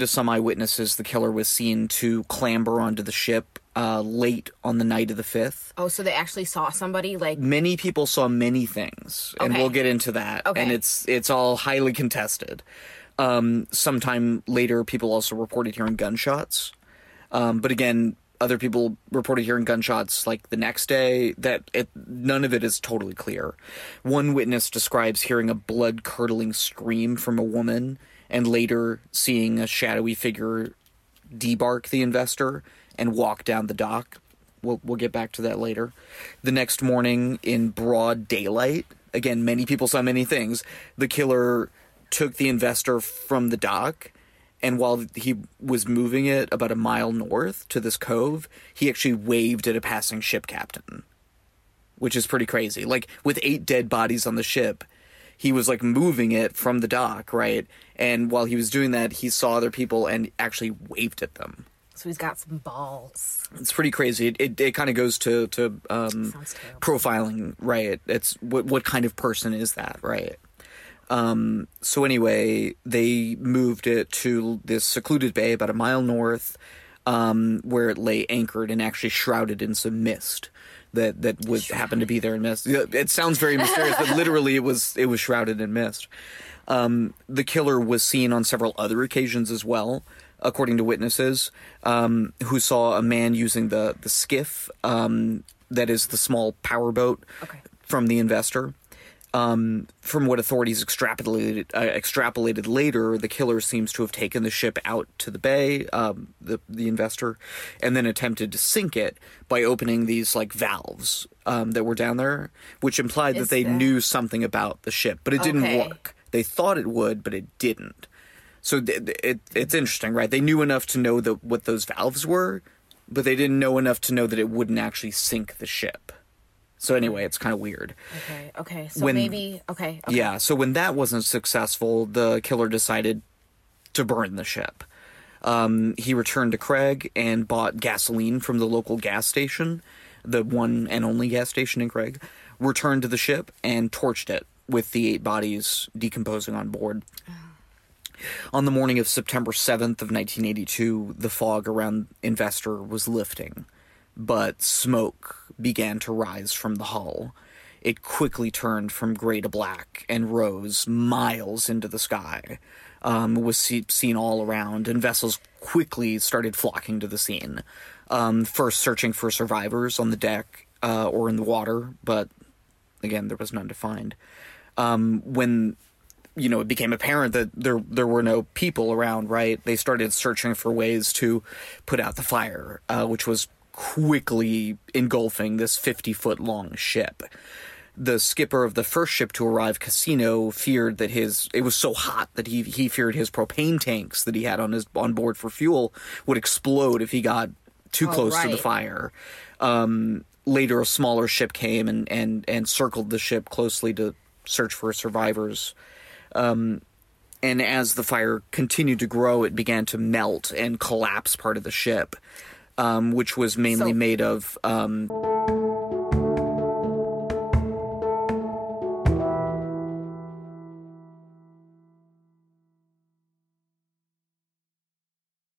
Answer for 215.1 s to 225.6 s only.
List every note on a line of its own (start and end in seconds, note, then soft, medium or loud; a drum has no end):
215.10 216.09 D3 medium
215.10 215.26 A3 medium
215.24 215.48 A4 medium
215.48 215.92 A3 medium
215.48 cajon slap soft
215.92 216.13 F#4 medium
216.12 219.02 D3 medium
216.12 216.58 A3 medium
216.12 cajon bass medium
216.37 cajon slap soft
216.58 216.83 A4 medium
216.83 217.30 A3 medium
216.83 cajon slap soft
217.04 cajon slap soft
217.30 217.53 A4 medium
217.30 cajon slap soft
217.53 218.02 A3 medium
217.53 cajon bass medium
217.80 cajon slap soft
218.02 218.29 A4 medium
218.29 218.82 A3 medium
218.29 cajon slap soft
218.53 cajon slap soft
218.82 219.07 F#4 medium
219.05 223.60 E3 medium
219.05 223.63 E4 medium
219.05 cajon bass medium
219.12 223.67 G4 medium
219.16 223.71 B4 medium
219.16 223.75 E5 medium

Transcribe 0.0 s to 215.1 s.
to some eyewitnesses, the killer was seen to clamber onto the ship uh, late on the night of the 5th. Oh, so they actually saw somebody like. Many people saw many things, and Okay. we'll get into that. Okay. And it's it's all highly contested. Um, sometime later, people also reported hearing gunshots. Um, but again, other people reported hearing gunshots like the next day. That it, none of it is totally clear. One witness describes hearing a blood curdling scream from a woman, and later seeing a shadowy figure debark the investor and walk down the dock. We'll, we'll get back to that later. The next morning, in broad daylight, again, many people saw many things. The killer took the investor from the dock, and while he was moving it about a mile north to this cove, he actually waved at a passing ship captain, which is pretty crazy. Like, with eight dead bodies on the ship, he was like moving it from the dock, right? And while he was doing that, he saw other people and actually waved at them. So he's got some balls. It's pretty crazy. It it, it kind of goes to to um, profiling, right? It's what what kind of person is that, right? Um, so anyway, they moved it to this secluded bay about a mile north, um, where it lay anchored and actually shrouded in some mist that that would happen to be there in mist. It sounds very mysterious, but literally it was it was shrouded in mist. Um, the killer was seen on several other occasions as well, according to witnesses um, who saw a man using the the skiff um, that is the small powerboat Okay. from the investor. Um, from what authorities extrapolated, uh, extrapolated later, the killer seems to have taken the ship out to the bay, um, the the investor, and then attempted to sink it by opening these like valves um, that were down there, which implied Is that they knew something about the ship, but it didn't Okay. work. They thought it would, but it didn't. So th- th- it, it's interesting, right? They knew enough to know that what those valves were, but they didn't know enough to know that it wouldn't actually sink the ship. So anyway, it's kind of weird. Okay. Okay. So When- maybe. Okay. okay. Yeah, so when that wasn't successful, the killer decided to burn the ship. Um, he returned to Craig and bought gasoline from the local gas station, the one and only gas station in Craig, returned to the ship and torched it with the eight bodies decomposing on board. On the morning of September 7th of 1982, the fog around Investor was lifting, but smoke began to rise from the hull. It quickly turned from gray to black and rose miles into the sky. Um, was see- seen all around, and vessels quickly started flocking to the scene. Um, first, searching for survivors on the deck uh, or in the water, but again, there was none to find. um, when you know it became apparent that there there were no people around, right? They started searching for ways to put out the fire, uh, which was quickly engulfing this fifty foot long ship. The skipper of the first ship to arrive, Casino, feared that his it was so hot that he he feared his propane tanks that he had on his on board for fuel would explode if he got too Oh, close to the fire. Um, later, a smaller ship came and, and, and circled the ship closely to search for survivors. Um, and as the fire continued to grow, it began to melt and collapse part of the ship, um, which was mainly So- made of um,